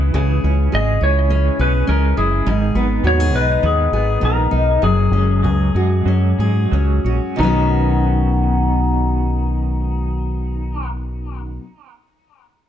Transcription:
Already playing: C#3 E3 G#4
0.14 C#2 C#3 E3 G#4
0.44 C#2 C#4
0.72 G#1 G#3 G#4 D#5
1.01 C#2 C#4 E4 C#5
1.30 G#3 C#4
1.59 B1 C#4 G#4 B4
1.87 C#2 G#3 C#4 A#4
2.17 F#1 E4 G#4
2.46 G#1 G#2 D#3 G#4
2.74 G#1 B3
3.04 D#2 D#3 F#4 C#5
3.20 G#4
3.33 B1 B3 D#4 B4
3.63 D#2 D#3 B3 G#4
3.92 G#1 B3 G#4
4.21 A#1 D#3 B3 A#4
4.51 B1 D#4
4.82 F#1 F#2 F#3 G#4
5.11 F#1 G#3 C#4
5.43 C#2 F#3 G#4
5.75 F#2 G#3 F#4
6.06 F#2 F#3 C#4
6.39 G#2 G#3 G#4
6.72 C#2 F#3 C#4
7.05 A#1 C#4 F#4
7.36 B1 B2 D#3 B3
7.40 F#3 B3 C#4 D#4 F#4
7.44 C#4 F#4

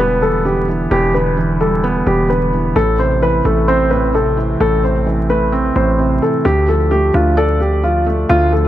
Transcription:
Already playing: E1 E2 D3 E3 G3
0.00 B3 B4
0.22 E2 A4
0.45 D3 G4
0.68 E3
0.91 E1 E2 G4
1.14 D3 B4
1.37 E3
1.60 G3 A4
1.84 B3
2.07 E1 E2 G4
2.30 D3 B4
2.53 E3
2.76 A1 A2 A4
2.99 C3 C5
3.22 E3 B4
3.45 A1 A3 A4
3.68 C4 C5
3.91 A2 B4
4.14 C3 A4
4.37 E3
4.60 A1 A2 A4
4.83 C3 C5
5.06 E3
5.29 A3 B4
5.52 C4
5.76 A1 A2 C5
5.99 C3
6.22 E3 A4
6.45 D2 D3 G4
6.68 F3 A4
6.91 A3 G4
7.14 D2 D4 F4
7.37 A4 D5
7.60 D3 G4
7.83 F3 F4
8.06 A3
8.29 D2 D3 F4
8.52 F3 A4

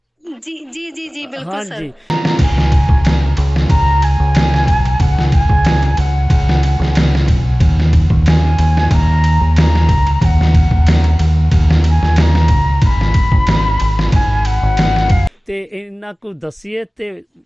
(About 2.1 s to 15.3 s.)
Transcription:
Already playing: D#3 A#3 B3 F#4 A#5
2.25 snare
2.39 C#2, kick, crash, ride
2.43 G#5
2.58 snare
2.72 kick, ride
2.89 C#2, kick
3.05 snare, ride
3.37 C#2, ride
3.56 snare
3.69 C#2 A#5, kick, ride
4.02 G#5, ride
4.20 C#2
4.35 snare, ride
4.54 snare
4.67 B1, kick, ride
4.85 ride
5.00 C#2 F#5, kick, ride
5.19 snare
5.32 G#5, kick, ride
5.49 C#2, kick
5.65 snare, ride
5.83 ride
5.97 C#2 F#5, ride
6.30 C#2, kick, ride
6.49 snare
6.63 ride
6.79 C#2, snare
6.95 snare, ride
7.15 snare
7.28 B1, kick, ride
7.60 D#2, kick, ride
7.80 snare
7.93 kick, ride
8.10 D#2, kick
8.26 G#5, snare, ride
8.58 D#2, ride
8.77 snare
8.91 D#2 A#5, kick, ride
9.24 ride
9.41 D#2
9.56 A#5, snare, ride
9.75 snare
9.89 C#2, kick, ride
10.07 ride
10.21 D#2 F#5, kick, ride
10.41 snare
10.54 kick, ride
10.71 D#2, kick
10.87 snare, ride
11.04 ride
11.19 D#2, ride
11.51 D#2, kick, ride
11.70 snare
11.84 ride
11.90 G#5
12.02 D#2, snare
12.16 A#5, snare, ride
12.35 snare
12.48 C#2, kick, ride
12.82 G#1 B5, kick, ride
13.01 snare
13.14 kick, ride
13.32 G#1, kick
13.47 snare, ride
13.80 G#1, ride
13.99 snare
14.12 G#1 G#5, kick, ride
14.45 F#5, ride
14.63 G#1
14.77 snare, ride
14.96 snare
15.09 F#1 F5, kick, ride

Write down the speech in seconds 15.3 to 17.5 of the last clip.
ਤੇ ਇਹਨਾਂ ਕੋ ਦਸੀਏ ਤੇ